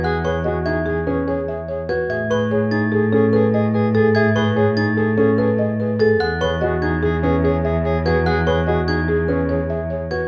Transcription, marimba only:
\new Staff \with { instrumentName = "Marimba" } { \time 5/4 \key e \major \tempo 4 = 146 fis''8 cis''8 dis''8 e''8 gis'8 b'8 cis''8 e''8 cis''8 b'8 | e''8 b'8 cis''8 r8 gis'8 a'8 b'8 dis''8 b'8 a'8 | e''8 b'8 cis''8 r8 gis'8 a'8 b'8 dis''8 b'8 a'8 | fis''8 cis''8 dis''8 r8 gis'8 b'8 cis''8 e''8 cis''8 b'8 |
fis''8 cis''8 dis''8 r8 gis'8 b'8 cis''8 e''8 cis''8 b'8 | }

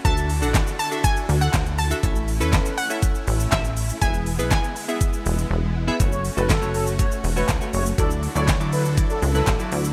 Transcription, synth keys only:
\new Staff \with { instrumentName = "Synth keys" } { \time 4/4 \key fis \minor \tempo 4 = 121 <d' fis' a' e''>8 r16 <d' fis' a' fis''>8. r16 <d' fis' a' e''>4~ <d' fis' a' e''>16 r8. <d' fis' a' e''>16 | <cis' e' a' e''>8 r16 <cis' e' a' b'>8. r16 <cis' e' a' e''>4~ <cis' e' a' e''>16 r4 | <b e' gis' e''>8 r16 <b e' gis' b'>8. r16 <b e' gis' e''>4~ <b e' gis' e''>16 r8. <b e' gis' e''>16 | <a fis' cis''>8 r16 <a fis' a'>16 r16 <a fis' cis''>8 r16 <a fis' cis''>8 r16 <a fis' cis''>16 r16 <a fis' cis''>8 r16 |
<fis e' d''>8 r16 <fis e' d''>16 r16 <fis e' d''>8 r16 <fis e' d''>8 r16 <fis e' b'>16 r16 <fis e' d''>8 r16 | }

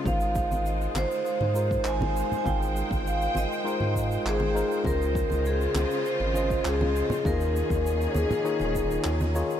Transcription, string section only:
\new Staff \with { instrumentName = "String section" } { \time 4/4 \key aes \major \tempo 4 = 100 << { f'1 | g''1 | <des f'>1 | <ees aes'>1 | } \\ { <aes c''>1~ | <aes c''>1~ | <aes c''>1 | <bes des'>1 | } >> }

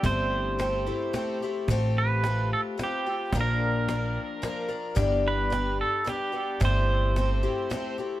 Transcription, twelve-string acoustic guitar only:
\new Staff \with { instrumentName = "Twelve-string acoustic guitar" } { \time 3/4 \key c \major \tempo 4 = 110 <g, e a c' e' g'>4 <a c' e' g'>8 <a c' e' g'>8 <a c' e' g'>8 <a c' e' g'>8 | <a c' f' g'>4 <a c' f' g'>4 <a c' f' g'>8 <c' f' g'>8 | <bes, d f bes d' bes'>4 <f bes d' bes'>4 <f bes d' bes'>8 <f bes d' bes'>8 | <g, e g b d' g'>4 <g b d' g'>4 <g b d' g'>8 <g b d' g'>8 |
<g, e a c' e' g'>4 <a c' e' g'>8 <a c' e' g'>8 <a c' e' g'>8 <a c' e' g'>8 | }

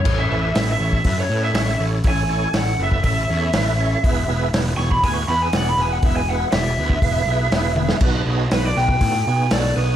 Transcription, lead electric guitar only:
\new Staff \with { instrumentName = "Lead electric guitar" } { \time 4/4 \key e \major \tempo 4 = 121 cis''16 e''4 e''4 cis''8 e''16 e''8 r8 | gis''4 fis''8 e''8 e''2~ | e''4 r8 cis'''16 b''16 gis''16 cis'''16 b''16 gis''16 fis''16 b''16 gis''16 fis''16 | e''16 gis''16 fis''8 e''2. |
r4 b'16 d''16 g''4. d''8 b'8 | }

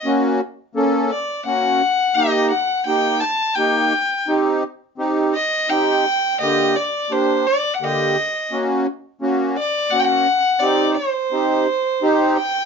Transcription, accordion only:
\new Staff \with { instrumentName = "Accordion" } { \time 3/4 \tempo 4 = 85 <ais cis' fis'>8 r8 <ais cis' a'>8 r8 <ais cis' fis'>8 r8 | <bes ees' g'>8 r8 <bes ees' g'>8 r8 <bes ees' g'>8 r8 | <c' ees' g'>8 r8 <c' ees' g'>8 r8 <c' ees' g'>8 r8 | <d bes g'>8 r8 <bes d' g'>8 r8 <d bes g'>8 r8 |
<ais cis' fis'>8 r8 <ais cis' fis'>8 r8 <ais cis' fis'>8 r8 | <c' ees' g'>8 r8 <c' ees' g'>8 r8 <c' ees' g'>8 r8 | }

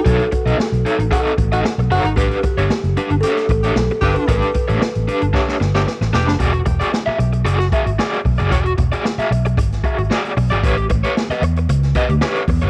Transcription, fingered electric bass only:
\new Staff \with { instrumentName = "Fingered electric bass" } { \clef bass \time 4/4 \key e \major \tempo 4 = 113 b,,16 r8 b,,16 r16 b,,16 r16 a,,16 r8 a,,8 r16 b,,16 fis,,16 gis,,16 | a,,16 r8 g,,16 r16 fis,,16 r16 g,,16 r8 a,,8 b,,16 r16 g,,16 r16 | a,,16 r8 a,,16 r16 a,,16 r16 g,,16 r8 g,,8 r16 a,,16 e,,16 fis,,16 | e,,8 e,,16 r8. b,,8 fis,,8 r16 gis,,16 r8 b,,16 fis,,16 |
e,,8 e,,16 r8. b,,8 gis,,8 r16 gis,,16 r8 b,,16 gis,,16 | a,,8 a,,16 r8. e,8 cis,8 r16 d,16 r8 e,16 g,,16 | }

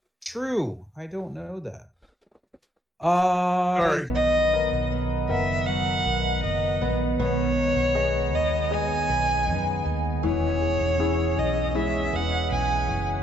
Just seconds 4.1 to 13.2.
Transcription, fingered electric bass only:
\new Staff \with { instrumentName = "Fingered electric bass" } { \clef bass \time 4/4 \key b \major \tempo 4 = 79 b,,8. b,,8. fis,,4 b,,8 fis,,8 ais,,8 | b,,8. b,,8. dis,4 b,,8 fis,8 dis,8 | e,,8. e,,8. b,,4 e,,8 b,,8 fis,,8 | }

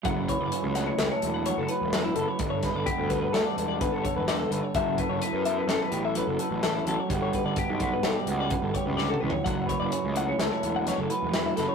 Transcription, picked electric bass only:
\new Staff \with { instrumentName = "Picked electric bass" } { \clef bass \time 5/4 \key fis \phrygian \tempo 4 = 128 fis,,8. fis,,16 r16 cis,8. cis,16 r16 e,,8. fis,,16 r16 e,,8. fis,,16 r16 | g,,8. g,,16 r16 d,8. d,16 r16 e,,8. g,,16 r16 e,,8. g,,16 r16 | fis,,8. fis,,16 r16 fis,8. fis,16 r16 a,,8. fis,,16 r16 a,,8. a,,16 r16 | g,,8. g,,16 r16 b,,8. b,,16 r16 cis,8. g,,16 r16 cis,8. cis,16 r16 |
fis,,8. fis,,16 r16 cis,8. cis,16 r16 e,,8. fis,,16 r16 e,,8. fis,,16 r16 | }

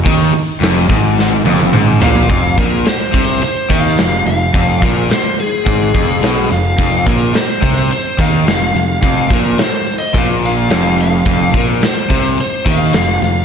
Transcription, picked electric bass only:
\new Staff \with { instrumentName = "Picked electric bass" } { \clef bass \time 4/4 \key f \minor \tempo 4 = 107 ees,8 r8 f,,8 aes,,4 f,,8 aes,,8 bes,,8 | f,,8 bes,,8 r8 c,8 r8 ees,8 f,,8 f,,8 | f,,8 bes,,8 r4 aes,,8 f,,8 b,,8 f,,8 | f,,8 bes,,8 r8 c,8 r8 ees,8 f,,8 f,,8 |
f,,8 bes,,8 r4 bes,,4 f,,4 | f,,8 bes,,8 r8 c,8 r8 ees,8 f,,8 f,,8 | }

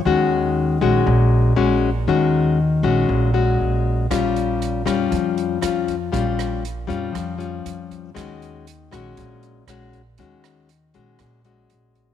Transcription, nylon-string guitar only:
\new Staff \with { instrumentName = "Nylon-string guitar" } { \time 4/4 \key ees \dorian \tempo 4 = 118 << { <aes des' ges'>4. <aes des' ges'>4. <aes des' ges'>8 r8 | <aes des' ges'>4 r8 <aes des' ges'>4 <aes des' ges'>4. | <g des' f'>4. <g des' f'>4. <g des' f'>8 r8 | <g des' f'>4 r8 <g des' f'>4 <g des' f'>4. |
<aes des' ges'>4 r8 <aes des' ges'>4. <aes des' ges'>8 r8 | <aes des' ges'>4 r8 <aes des' ges'>4 <aes des' ges'>4. | } \\ { ees2 bes,2 | ees2 bes,2 | bes,2 f2 | bes,2 f2 |
ees2 bes,2 | ees2 bes,2 | } >> }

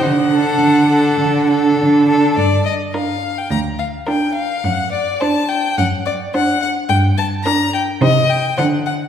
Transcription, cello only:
\new Staff \with { instrumentName = "Cello" } { \clef bass \time 4/4 \key g \minor \tempo 4 = 106 d4 d4 d4 d4 | g,4 r4 d,4 r4 | fis,4 r4 fis,4 r4 | g,4 r4 c4 d4 | }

